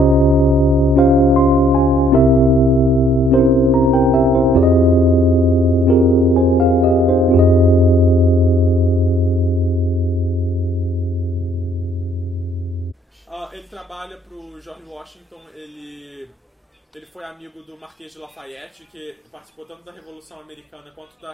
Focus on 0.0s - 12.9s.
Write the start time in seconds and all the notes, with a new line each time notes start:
Already playing: C#2 C#3 C#4 F4 G4 C5 D#5
0.96 C#4 F4 G4 C5 F5
1.36 C6
1.75 G#5
2.12 C2 C3 C4 E4 G4 A#4 E5
3.31 C4 C#4 G4 A#4 C5
3.38 E4
3.74 A#5
3.93 A#4 G5
4.14 G4 E5
4.35 E4 C5
4.55 F2 C4 F4 G4 G#4 D5
4.63 D#5
5.87 C4 F4 G4 G#4 A#4
6.36 C5 G#5
6.60 G#4 F5
6.84 G4 D#5
7.09 D#4 C5
7.29 C4 F4
7.34 F2 G4 G#4
7.39 D#5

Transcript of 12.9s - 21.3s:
Ah, ele trabalha pro George Washington, ele, ele foi amigo do Marquês de Lafayette, que participou tanto da Revolução Americana quanto da